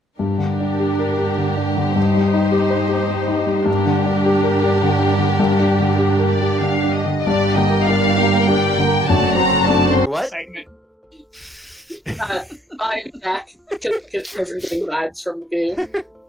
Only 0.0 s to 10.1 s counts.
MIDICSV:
0, 0, Header, 1, 7, 480
1, 0, Start_track
1, 0, Key_signature, -2, "minor"
1, 0, Tempo, 588813
1, 166, Time_signature, 3, 2, 24, 8
1, 1602, Tempo, 573614
1, 4962, Tempo, 639659
1, 5922, Tempo, 609137
1, 6882, Tempo, 581395
1, 8187, End_track
2, 0, Start_track
2, 0, Title_t, "Violin section"
2, 0, Program_c, 0, 48
2, 159, Note_on_c, 0, 70, 27
2, 1564, Note_off_c, 0, 70, 0
2, 1596, Note_on_c, 0, 72, 37
2, 3026, Note_on_c, 0, 70, 42
2, 3030, Note_off_c, 0, 72, 0
2, 5191, Note_off_c, 0, 70, 0
2, 5197, Note_on_c, 0, 74, 51
2, 5417, Note_off_c, 0, 74, 0
2, 5428, Note_on_c, 0, 77, 48
2, 5674, Note_on_c, 0, 75, 40
2, 5677, Note_off_c, 0, 77, 0
2, 5918, Note_off_c, 0, 75, 0
2, 5923, Note_on_c, 0, 74, 51
2, 6150, Note_on_c, 0, 75, 49
2, 6161, Note_off_c, 0, 74, 0
2, 6381, Note_on_c, 0, 77, 58
2, 6395, Note_off_c, 0, 75, 0
2, 6864, Note_on_c, 0, 79, 51
2, 6870, Note_off_c, 0, 77, 0
2, 7365, Note_off_c, 0, 79, 0
2, 7368, Note_on_c, 0, 81, 55
2, 7597, Note_on_c, 0, 82, 62
2, 7610, Note_off_c, 0, 81, 0
2, 7835, Note_off_c, 0, 82, 0
2, 7838, Note_on_c, 0, 81, 58
2, 8071, Note_on_c, 0, 72, 56
2, 8077, Note_off_c, 0, 81, 0
2, 8187, Note_off_c, 0, 72, 0
2, 8187, End_track
3, 0, Start_track
3, 0, Title_t, "Violin section"
3, 0, Program_c, 1, 48
3, 176, Note_on_c, 1, 67, 31
3, 3004, Note_off_c, 1, 67, 0
3, 3031, Note_on_c, 1, 67, 52
3, 5733, Note_off_c, 1, 67, 0
3, 5934, Note_on_c, 1, 67, 38
3, 5937, Note_on_c, 1, 74, 39
3, 6151, Note_off_c, 1, 67, 0
3, 6152, Note_off_c, 1, 74, 0
3, 6154, Note_on_c, 1, 79, 34
3, 6155, Note_on_c, 1, 70, 33
3, 6397, Note_off_c, 1, 70, 0
3, 6397, Note_off_c, 1, 79, 0
3, 6402, Note_on_c, 1, 74, 36
3, 6404, Note_on_c, 1, 67, 36
3, 6641, Note_off_c, 1, 74, 0
3, 6642, Note_off_c, 1, 67, 0
3, 6644, Note_on_c, 1, 79, 35
3, 6648, Note_on_c, 1, 70, 31
3, 6881, Note_off_c, 1, 79, 0
3, 6883, Note_off_c, 1, 70, 0
3, 6897, Note_on_c, 1, 74, 34
3, 6902, Note_on_c, 1, 67, 31
3, 7120, Note_off_c, 1, 74, 0
3, 7123, Note_off_c, 1, 67, 0
3, 7133, Note_on_c, 1, 79, 33
3, 7136, Note_on_c, 1, 70, 34
3, 7375, Note_off_c, 1, 79, 0
3, 7377, Note_off_c, 1, 70, 0
3, 7385, Note_on_c, 1, 66, 39
3, 7388, Note_on_c, 1, 74, 44
3, 7602, Note_off_c, 1, 66, 0
3, 7604, Note_off_c, 1, 74, 0
3, 7612, Note_on_c, 1, 69, 35
3, 7617, Note_on_c, 1, 72, 37
3, 7846, Note_on_c, 1, 74, 36
3, 7847, Note_off_c, 1, 69, 0
3, 7850, Note_off_c, 1, 72, 0
3, 7850, Note_on_c, 1, 66, 39
3, 8081, Note_off_c, 1, 74, 0
3, 8083, Note_off_c, 1, 66, 0
3, 8087, Note_on_c, 1, 69, 34
3, 8087, Note_on_c, 1, 72, 38
3, 8187, Note_off_c, 1, 69, 0
3, 8187, Note_off_c, 1, 72, 0
3, 8187, End_track
4, 0, Start_track
4, 0, Title_t, "Grand piano"
4, 0, Program_c, 2, 0
4, 157, Note_on_c, 2, 43, 35
4, 312, Control_c, 2, 64, 127
4, 312, Note_on_c, 2, 50, 26
4, 488, Note_on_c, 2, 62, 26
4, 579, Note_off_c, 2, 50, 0
4, 648, Note_on_c, 2, 67, 25
4, 746, Note_off_c, 2, 62, 0
4, 806, Note_on_c, 2, 70, 29
4, 905, Note_off_c, 2, 67, 0
4, 964, Note_on_c, 2, 67, 26
4, 1061, Note_off_c, 2, 70, 0
4, 1123, Note_on_c, 2, 50, 26
4, 1218, Note_off_c, 2, 67, 0
4, 1279, Note_on_c, 2, 62, 29
4, 1377, Note_off_c, 2, 50, 0
4, 1443, Note_on_c, 2, 50, 33
4, 1535, Note_off_c, 2, 62, 0
4, 1564, Note_off_c, 2, 43, 0
4, 1594, Note_on_c, 2, 43, 37
4, 1601, Note_off_c, 2, 50, 0
4, 1616, Control_c, 2, 64, 0
4, 1754, Note_on_c, 2, 55, 32
4, 1771, Control_c, 2, 64, 127
4, 1910, Note_on_c, 2, 63, 34
4, 2013, Note_off_c, 2, 55, 0
4, 2062, Note_on_c, 2, 67, 32
4, 2167, Note_off_c, 2, 63, 0
4, 2223, Note_on_c, 2, 72, 37
4, 2322, Note_off_c, 2, 67, 0
4, 2373, Note_on_c, 2, 67, 36
4, 2482, Note_off_c, 2, 72, 0
4, 2638, Note_off_c, 2, 67, 0
4, 2700, Note_on_c, 2, 63, 36
4, 2856, Note_on_c, 2, 55, 34
4, 2962, Note_off_c, 2, 63, 0
4, 2995, Note_off_c, 2, 43, 0
4, 3018, Note_on_c, 2, 43, 48
4, 3024, Note_off_c, 2, 55, 0
4, 3046, Control_c, 2, 64, 0
4, 3171, Control_c, 2, 64, 127
4, 3187, Note_on_c, 2, 50, 38
4, 3352, Note_on_c, 2, 62, 41
4, 3444, Note_off_c, 2, 50, 0
4, 3520, Note_on_c, 2, 67, 35
4, 3607, Note_off_c, 2, 62, 0
4, 3667, Note_on_c, 2, 70, 40
4, 3770, Note_off_c, 2, 67, 0
4, 3823, Note_on_c, 2, 67, 38
4, 3922, Note_off_c, 2, 70, 0
4, 3997, Note_on_c, 2, 50, 37
4, 4079, Note_off_c, 2, 67, 0
4, 4132, Note_on_c, 2, 62, 38
4, 4246, Note_off_c, 2, 50, 0
4, 4297, Note_on_c, 2, 50, 42
4, 4396, Note_off_c, 2, 62, 0
4, 4426, Note_off_c, 2, 43, 0
4, 4471, Note_on_c, 2, 43, 51
4, 4481, Control_c, 2, 64, 0
4, 4560, Note_off_c, 2, 50, 0
4, 4604, Control_c, 2, 64, 127
4, 4636, Note_on_c, 2, 62, 39
4, 4813, Note_on_c, 2, 50, 36
4, 4896, Note_off_c, 2, 62, 0
4, 4966, Note_on_c, 2, 67, 32
4, 5062, Note_off_c, 2, 50, 0
4, 5116, Note_on_c, 2, 70, 36
4, 5212, Note_off_c, 2, 67, 0
4, 5284, Note_on_c, 2, 67, 32
4, 5368, Note_off_c, 2, 70, 0
4, 5431, Note_on_c, 2, 50, 28
4, 5534, Note_off_c, 2, 67, 0
4, 5603, Note_on_c, 2, 62, 27
4, 5695, Note_off_c, 2, 50, 0
4, 5769, Note_on_c, 2, 50, 26
4, 5862, Note_off_c, 2, 62, 0
4, 5891, Note_off_c, 2, 43, 0
4, 5924, Note_off_c, 2, 50, 0
4, 5929, Note_on_c, 2, 43, 49
4, 5934, Control_c, 2, 64, 0
4, 6080, Control_c, 2, 64, 127
4, 6156, Note_on_c, 2, 50, 35
4, 6402, Note_on_c, 2, 62, 31
4, 6408, Note_on_c, 2, 67, 32
4, 6409, Note_on_c, 2, 70, 31
4, 6542, Note_off_c, 2, 50, 0
4, 6617, Note_off_c, 2, 62, 0
4, 6620, Note_off_c, 2, 67, 0
4, 6621, Note_off_c, 2, 70, 0
4, 6639, Note_on_c, 2, 62, 31
4, 6870, Note_off_c, 2, 62, 0
4, 6882, Note_on_c, 2, 62, 35
4, 6882, Note_on_c, 2, 70, 33
4, 6883, Note_on_c, 2, 67, 32
4, 7105, Note_off_c, 2, 62, 0
4, 7105, Note_off_c, 2, 67, 0
4, 7105, Note_off_c, 2, 70, 0
4, 7134, Note_on_c, 2, 50, 38
4, 7345, Note_off_c, 2, 43, 0
4, 7376, Note_off_c, 2, 50, 0
4, 7388, Control_c, 2, 64, 0
4, 7391, Note_on_c, 2, 42, 47
4, 7519, Control_c, 2, 64, 127
4, 7622, Note_on_c, 2, 54, 37
4, 7871, Note_on_c, 2, 60, 28
4, 7872, Note_on_c, 2, 62, 35
4, 7876, Note_on_c, 2, 69, 33
4, 7993, Note_off_c, 2, 54, 0
4, 8071, Note_off_c, 2, 60, 0
4, 8072, Note_off_c, 2, 62, 0
4, 8074, Note_off_c, 2, 69, 0
4, 8098, Note_on_c, 2, 60, 34
4, 8187, Note_off_c, 2, 42, 0
4, 8187, Note_off_c, 2, 60, 0
4, 8187, End_track
5, 0, Start_track
5, 0, Title_t, "Viola section"
5, 0, Program_c, 3, 48
5, 159, Note_on_c, 3, 62, 31
5, 1564, Note_off_c, 3, 62, 0
5, 1603, Note_on_c, 3, 63, 37
5, 3005, Note_off_c, 3, 63, 0
5, 3033, Note_on_c, 3, 62, 44
5, 5733, Note_off_c, 3, 62, 0
5, 5920, Note_on_c, 3, 62, 37
5, 5925, Note_on_c, 3, 55, 38
5, 6143, Note_off_c, 3, 62, 0
5, 6146, Note_off_c, 3, 55, 0
5, 6157, Note_on_c, 3, 67, 35
5, 6164, Note_on_c, 3, 58, 34
5, 6398, Note_off_c, 3, 67, 0
5, 6401, Note_off_c, 3, 58, 0
5, 6414, Note_on_c, 3, 55, 33
5, 6415, Note_on_c, 3, 62, 33
5, 6647, Note_off_c, 3, 55, 0
5, 6647, Note_off_c, 3, 62, 0
5, 6647, Note_on_c, 3, 58, 37
5, 6648, Note_on_c, 3, 67, 31
5, 6883, Note_off_c, 3, 58, 0
5, 6884, Note_off_c, 3, 67, 0
5, 6884, Note_on_c, 3, 55, 32
5, 6884, Note_on_c, 3, 62, 34
5, 7113, Note_off_c, 3, 55, 0
5, 7113, Note_off_c, 3, 62, 0
5, 7138, Note_on_c, 3, 58, 32
5, 7142, Note_on_c, 3, 67, 36
5, 7378, Note_off_c, 3, 58, 0
5, 7378, Note_on_c, 3, 62, 38
5, 7380, Note_off_c, 3, 67, 0
5, 7382, Note_on_c, 3, 57, 36
5, 7599, Note_off_c, 3, 62, 0
5, 7601, Note_off_c, 3, 57, 0
5, 7616, Note_on_c, 3, 66, 40
5, 7620, Note_on_c, 3, 60, 38
5, 7849, Note_off_c, 3, 66, 0
5, 7852, Note_off_c, 3, 60, 0
5, 7854, Note_on_c, 3, 62, 36
5, 7857, Note_on_c, 3, 57, 34
5, 8078, Note_on_c, 3, 66, 34
5, 8082, Note_on_c, 3, 60, 37
5, 8085, Note_off_c, 3, 62, 0
5, 8087, Note_off_c, 3, 57, 0
5, 8187, Note_off_c, 3, 60, 0
5, 8187, Note_off_c, 3, 66, 0
5, 8187, End_track
6, 0, Start_track
6, 0, Title_t, "Cello section"
6, 0, Program_c, 4, 48
6, 164, Note_on_c, 4, 43, 30
6, 2998, Note_off_c, 4, 43, 0
6, 3028, Note_on_c, 4, 43, 40
6, 5731, Note_off_c, 4, 43, 0
6, 5922, Note_on_c, 4, 43, 41
6, 7341, Note_off_c, 4, 43, 0
6, 7378, Note_on_c, 4, 42, 43
6, 8187, Note_off_c, 4, 42, 0
6, 8187, End_track
7, 0, Start_track
7, 0, Title_t, "Double bass section"
7, 0, Program_c, 5, 48
7, 5919, Note_on_c, 5, 31, 43
7, 7340, Note_off_c, 5, 31, 0
7, 7372, Note_on_c, 5, 30, 45
7, 8187, Note_off_c, 5, 30, 0
7, 8187, End_track
0, 0, End_of_file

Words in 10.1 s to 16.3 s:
what? Excitement. Uh, vibe Jack. Because everything vibes from the goo.